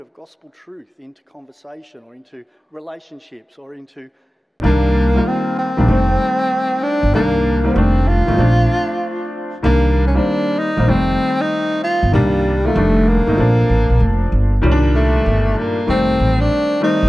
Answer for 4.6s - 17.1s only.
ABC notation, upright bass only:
X:1
M:4/4
L:1/16
Q:"Swing 16ths" 1/4=96
K:Cdor
V:1 name="Upright bass" clef=bass
C,,4 z3 B,,, F,,,2 z4 z G,,, | C,,4 F,,,3 G,,, B,,,2 z6 | C,,4 z3 B,,, F,,,2 z4 z G,,, | C,,4 F,,,3 G,,, B,,,2 A,,, B,,, F,,,2 G,,,2 |
C,,4 G,,,2 z2 F,,,2 A,,,2 z3 G,,, |]